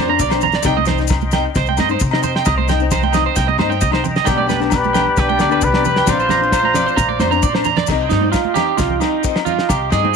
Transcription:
Already playing: F2 D5 A#5 C6
0.08 C4 D4 A#5
0.19 B1 D5, kick, maracas
0.30 C4 D4 C5, snare, low agogo, maracas
0.41 A#5, low conga, maracas
0.52 D5, snare, maracas
0.62 C2 G3 C4 D#4 D#5 G5, kick, snare, low agogo, maracas
0.66 G5
0.77 D#5, high conga
0.85 G3 C4 D#4 C5, snare, high conga, low conga, maracas
0.98 C4 D#4, snare, maracas
1.07 kick, snare, low conga, low agogo, maracas
1.21 high conga, maracas
1.31 G3 C4 D#4 G5, snare, low conga, low agogo, maracas
1.55 C2 C5, kick, snare, maracas
1.66 G5, high conga, maracas
1.77 G2 G3 C4 D#5, muted steel-string acoustic guitar stroke, snare, high conga, low agogo, maracas
1.89 C4 D#4 C5, maracas
2.00 C3, kick, maracas
2.11 C4 D#4 D#5, snare, low agogo
2.23 C5, low conga, maracas
2.36 G5, snare
2.45 C2 D#5 A#5, kick, snare, low agogo, maracas
2.58 C5, high conga
2.67 G3 D#4 G5, muted steel-string acoustic guitar stroke, snare, high conga, low conga, maracas
2.80 C4 D#4, maracas
2.91 C5, kick, snare, low conga, low agogo, maracas
3.03 G5, high conga, maracas
3.12 G3 C4 D#4 D#5, snare, low conga, low agogo, maracas
3.26 C5
3.36 C2 G5, kick, snare, maracas
3.48 D#5, high conga
3.58 G2 G3 C4 D#4 C5, snare, high conga, low agogo
3.69 C4 D#4 G5, maracas
3.81 C2 D#5, kick, maracas
3.91 C4 D#4 C5, snare, low agogo
4.04 muted clean electric guitar stroke, low conga, maracas
4.16 D#5, snare, maracas
4.24 B1 G3 B3 D4 G4 D5 G5 B5, kick, snare, low agogo, maracas
4.30 D4
4.37 D5, high conga
4.47 G3 B3 D4 B4, snare, high conga, low conga, maracas
4.60 B3 D4, snare, maracas
4.70 kick, snare, low conga, low agogo, maracas
4.74 G4 B4
4.84 high conga, maracas
4.93 G3 B3 D4 G5, snare, low conga, low agogo, maracas
5.17 B1 G4 B4, kick, snare, maracas
5.22 D4
5.29 G5, high conga, maracas
5.38 D2 G3 B3 D4 D5, snare, high conga, low agogo, maracas
5.49 B3 D4 B4, maracas
5.61 C2 B4, kick, maracas
5.66 G4
5.72 B3 D4 D5, snare, low agogo
5.85 B4, low conga, maracas
5.96 G5, snare, maracas
6.06 A#1 F3 C4 D4 D5 A#5 C6, kick, snare, low agogo, maracas
6.10 F4 C5
6.20 C5, maracas
6.29 F3 C4 D4 A#5, snare, high conga, low conga, maracas
6.41 C4 D4, maracas
6.52 C5, kick, snare, low agogo, maracas
6.63 A#5, high conga
6.74 F3 C4 D4 D5, snare, low conga, low agogo, maracas
6.86 C5, maracas
6.96 A#1 A#5, kick, snare, maracas
7.09 D5, high conga
7.19 F2 F3 C4 D4 C5, snare, high conga, low agogo, maracas
7.31 C4 D4 A#5, maracas
7.42 A#2 D5, kick, maracas
7.54 C4 D4 C5, snare, high conga, low agogo
7.64 A#5, low conga, maracas
7.76 D5, snare, low conga, maracas
7.87 C2 G3 C4 D#4 D#5 G5 C6, kick, snare, crash, low agogo, maracas
8.09 G2 G3 C4 D#4, snare, maracas
8.21 C4 D#4, high conga
8.32 F4, kick, snare, low agogo, maracas
8.45 high conga
8.54 G3 C4 D#4 G4, snare, low conga, low agogo, maracas
8.77 C2 F4, kick, snare, high conga, maracas
8.90 low conga
9.00 G3 C4 D#4, snare, low agogo, maracas
9.23 G3 C4 D#4, kick, maracas
9.36 snare, low agogo
9.45 G3 C4 F4, low conga, maracas
9.59 snare
9.69 C2 G4, kick, snare, low agogo, maracas
9.90 G2 G3 C4 D#4 G#4, snare, maracas
10.03 C4 D#4, high conga

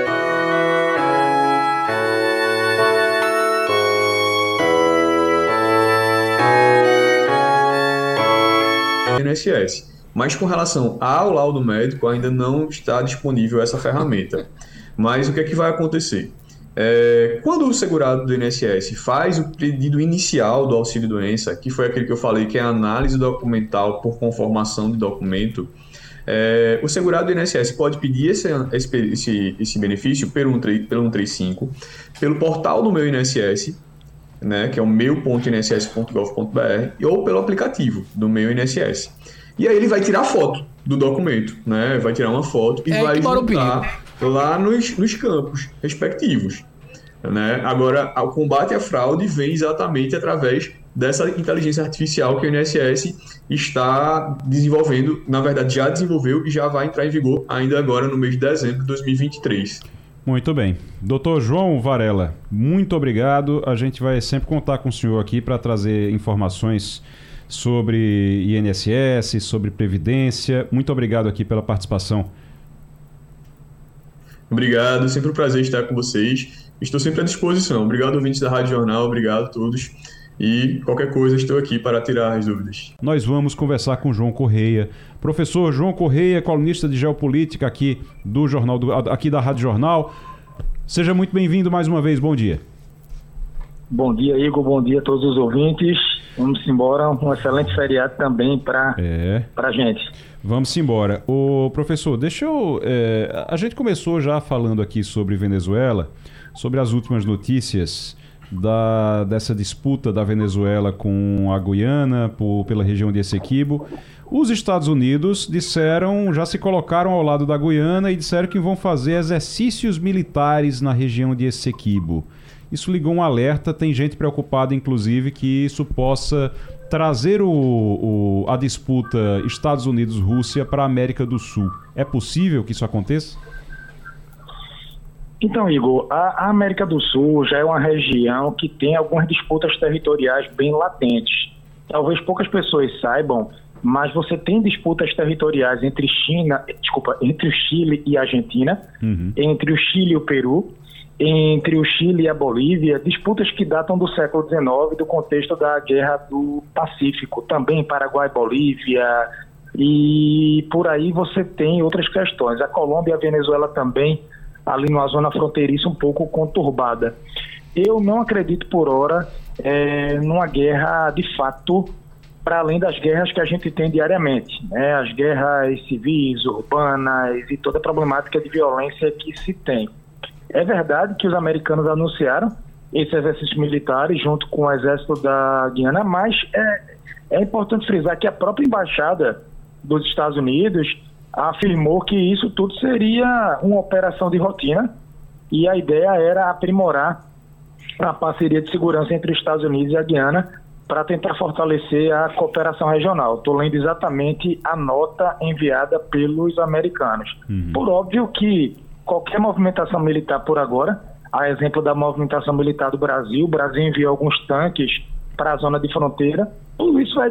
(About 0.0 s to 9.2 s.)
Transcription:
Already playing: F#4
0.06 E3 G#3 D#5
0.51 E5
0.96 C#3 G#3 E4 B4 G#5
1.43 E4
1.87 A2 F#4 A5
2.78 A3 E4 C#5
3.22 E6
3.68 G#2 C#6
4.58 E2 E4 B4 B5
5.48 A2 A5
6.38 B2 C#4 D#4 E4 C#5 G#5
6.84 F#5
7.28 C#3 C#4 G#5
7.72 A5
8.16 A2 C#4 E4 C#5 C#6
8.62 A4
9.06 B2 F#4 D#5

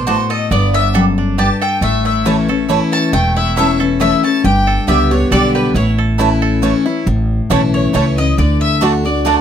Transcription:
Already playing: A1 D4 A4
0.06 A2 A3 F#4 C5 D5 A5
0.30 A4 D#5
0.51 G1 G2 B3 D5
0.74 D4 E5
0.94 F#2 B3 G4 A4 D5 G5
1.18 D4
1.38 G2 B3 G4 D5 G5 A5
1.61 A4 G5
1.81 A1 A2 A3 E5
2.05 E4 E5
2.25 E3 A3 C#4 E4 C#5 A5
2.48 C#4 E4 A4
2.69 E3 A3 C#4 E4 C#5 A5
2.92 C#4 A5
3.13 E1 E2 A3 G5
3.36 E4 E5
3.56 E3 A3 C#4 E4 C#5 E5 A5
3.80 C#4 E4 A4
4.00 E3 A3 C#4 E4 C#5 E5 A5
4.24 C#4 E4 A5
4.44 G1 G2 G4 G5
4.67 A4
4.87 C#2 D3 G3 B3 G4 D5 E5 G5
5.11 B3 D4 G4 C#5
5.31 B1 D3 G3 B3 G4 A4 D5 G5
5.54 G4 B4
5.74 A1 A2 E4 C#5
5.98 A4
6.18 E3 A3 C#4 E4 C#5 A5
6.42 A4
6.62 E3 A3 C#4 E4 C#5 A5
6.86 C#4 E4
7.06 A1 A2
7.50 B1 E3 A3 C#4 E4 C#5 A5
7.73 C#5
7.93 C#2 E3 A3 C#4 E4 C#5 A5
8.17 C#4 E4 D#5
8.38 D2 D3 D5
8.61 E5
8.81 D3 A3 D4 F#4 D5 A5
9.04 D4 F#4 D5
9.25 D3 A3 D4 F#4 D5 A5

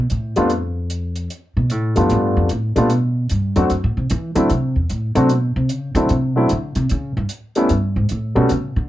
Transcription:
0.10 A2, closed hi-hat
0.36 F2 G3 A3 B3 D4 F4, closed hi-hat
0.50 closed hi-hat
0.90 closed hi-hat
1.16 closed hi-hat
1.30 closed hi-hat
1.57 B2
1.70 A2, closed hi-hat
1.96 F#2 G3 A3 B3 D4 F4, closed hi-hat
2.10 G2, closed hi-hat
2.37 F2
2.49 A2, closed hi-hat
2.76 A#2 G3 A3 B3 D4 F4, closed hi-hat
2.90 B2, closed hi-hat
3.29 G2, closed hi-hat
3.56 F2 F#3 A3 C4 D4 F#4, closed hi-hat
3.70 F#2, closed hi-hat
3.84 A2
3.97 C3
4.10 E3, closed hi-hat
4.35 D3 F#3 A3 C4 D4 E4, closed hi-hat
4.50 C3, closed hi-hat
4.76 E2
4.90 A2, closed hi-hat
5.15 C3 F#3 A3 C4 D4 F#4, closed hi-hat
5.29 B2, closed hi-hat
5.56 C3
5.69 C#3, closed hi-hat
5.95 D3 F#3 A3 C4 D4 E4, closed hi-hat
6.09 C3, closed hi-hat
6.36 B2 F#3 A3 C4 D4 E4
6.49 D3, closed hi-hat
6.75 C3, closed hi-hat
6.89 C#3, closed hi-hat
7.17 G2
7.29 closed hi-hat
7.55 G3 A3 B3 C#4 E4, closed hi-hat
7.69 G2, closed hi-hat
7.96 G#2
8.09 A2, closed hi-hat
8.35 B2 G3 A3 B3 C#4 F#4
8.49 C#3, closed hi-hat
8.76 D3

